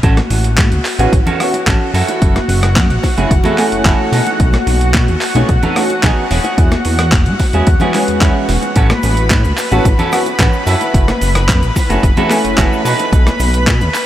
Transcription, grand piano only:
0.99 B3 C#4 E4 F#4
1.40 B3 C#4 E4 F#4
3.17 A3 C#4 E4 G#4
3.45 A3 C#4 E4 G#4
3.58 A3 C#4 E4 G#5
5.35 A3 C#4 D#4 F#4
5.76 A3 C#4 D#4 F#4
7.53 G#3 B3 C#4 F#4
7.81 G#3 B3 C#4 F#4
7.94 G#3 B3 C#4 G#4
9.71 B3 C#4 E4 F#4
10.12 B3 C#4 E4 F#4
11.90 A3 C#4 E4 G#4
12.17 A3 C#4 E4 G#4
12.30 A3 C#4 E4 G#5

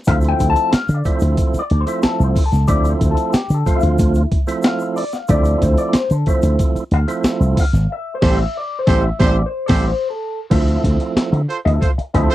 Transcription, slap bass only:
0.08 D2
0.40 D2
0.73 muted slap bass stroke
0.89 D3
1.22 D2
1.54 muted slap bass stroke
1.71 D2
2.04 muted slap bass stroke
2.20 C2
2.53 C#2
2.68 D2
3.01 D2
3.34 muted slap bass stroke
3.50 D3
3.83 D2
3.99 D2
5.29 D2
5.62 D2
5.95 muted slap bass stroke
6.11 D3
6.43 D2
6.76 muted slap bass stroke
6.92 D2
7.24 muted slap bass stroke
7.40 C2
7.73 G#1
8.22 A1
8.87 A1
9.20 A1
9.70 A1
10.51 D2
10.84 D2
11.16 muted slap bass stroke
11.33 D3
11.66 D2
11.98 muted slap bass stroke
12.14 D2

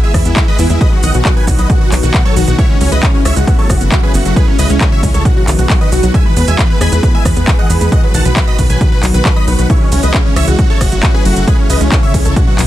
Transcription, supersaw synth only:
0.03 G#4 E5
0.15 E4
0.26 E4
0.37 E4
0.48 B4 D#5
0.59 E4
0.70 E4
0.81 B4 D#5
0.93 F#4
1.03 D#5 F#5
1.14 F#4
1.26 F#4
1.37 B4 G#5
1.48 F#4
1.59 B4 D#5
1.70 F#4
1.81 F#4
2.03 F#4
2.14 F#4
2.25 A4 C#5
2.36 F#4
2.47 F#4
2.58 E4 C#5
2.69 C#4
2.81 C#4
2.92 B4 D#5
3.03 C#4
3.14 C#4
3.25 C#5 E5
3.36 F#4
3.47 F#4
3.59 A4 C#5
3.70 F#4
3.81 F#4
3.92 F#4
4.03 G#4 B4
4.15 F#4
4.26 F#4
4.37 G#4 B4
4.48 C#4
4.59 B4 D#5
4.70 C#4
4.81 C#4
4.92 C#5 E5
5.03 C#4
5.14 A4 C#5
5.26 F#4
5.37 F#4
5.59 F#4
5.70 F#4
5.81 B4 D#5
5.92 F#4
6.03 F#4
6.14 E5 G#5
6.26 B4
6.37 B4
6.48 E5 G#5
6.59 B4
6.70 B4
6.81 G#5 B5
6.93 B4
7.04 B4
7.14 E5 G#5
7.26 B4
7.37 B4
7.48 B4
7.59 D#5 F#5
7.70 B4
7.81 B4
7.92 D#5 F#5
8.04 B4
8.14 F#5 A5
8.25 B4
8.37 B4
8.47 D#5 B5
8.59 B4
8.70 B4 G#5
8.81 B4
8.92 B4
9.14 B4
9.25 B4
9.36 D#5 B5
9.48 B4
9.59 B4
9.70 E4 C#5
9.81 C#4
9.92 C#4
10.03 B4 D#5
10.14 C#4
10.25 C#4
10.36 C#5 E5
10.48 F#4
10.59 F#4
10.70 A4 C#5
10.81 F#4
10.92 F#4
11.03 F#4
11.14 G#4 B4
11.26 F#4
11.37 F#4
11.48 G#4 B4
11.59 C#4
11.70 B4 D#5
11.81 C#4
11.92 C#4
12.03 C#5 E5
12.14 C#4
12.25 A4 C#5
12.36 F#4
12.47 F#4

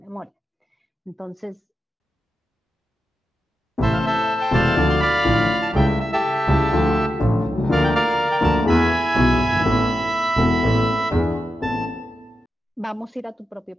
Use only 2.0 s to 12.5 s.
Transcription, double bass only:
3.80 A1
4.52 E1
4.77 D2
5.26 A1
5.74 C#2
6.48 C#2
6.72 D2
7.21 A1
7.46 C2
7.70 D2
8.42 D2
8.67 E2
9.15 B1
9.39 G1
9.63 A1
10.37 E1
10.63 A1
11.12 E2
11.60 A1

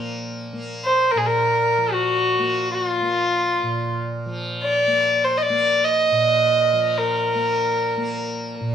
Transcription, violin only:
0.85 C5
1.11 A#4
1.17 G#4
1.26 A#4
1.92 F#4
2.74 F#4
2.85 F4
4.63 D5
5.24 C5
5.38 D#5
5.42 D5
5.84 D#5
6.98 A#4

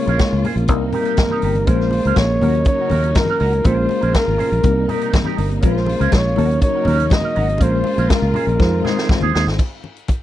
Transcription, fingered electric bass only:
0.08 A#1
0.33 C#2
0.56 A#1
0.69 C2
1.43 G1
1.68 A#1
2.05 C#2
2.17 A#1
2.42 D#2
2.92 D#2
3.41 C#2
3.65 A#1
4.03 A#1
4.28 G#1
4.52 A#1
4.64 C2
5.38 G1
5.63 A#1
6.01 C#2
6.12 A#1
6.38 D#2
6.87 D#2
7.37 G#1
7.61 A#1
7.98 A#1
8.22 C#2
8.47 A#1
8.60 F2
9.23 D#2
9.35 D#2
9.47 G#1

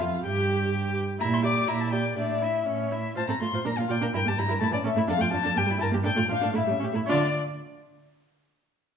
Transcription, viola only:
0.01 F4
0.25 G4
1.20 E4
1.43 G4
1.68 E4
1.92 G4
2.18 D4
2.42 E4
2.67 C#4
2.92 E4
3.15 F4
3.28 C4
3.41 A3
3.53 F4
3.65 D4
3.77 A#3
3.88 F4
4.01 D4
4.14 E4
4.25 A#3
4.38 G3
4.49 E4
4.61 A3
4.71 E3
4.84 C#4
4.96 A3
5.07 D4
5.18 A3
5.31 F3
5.43 D4
5.54 A#3
5.66 G3
5.78 E4
5.91 A#3
6.03 D4
6.16 A3
6.29 F3
6.41 D4
6.53 A3
6.67 G3
6.79 C#4
6.93 A3
7.06 D4

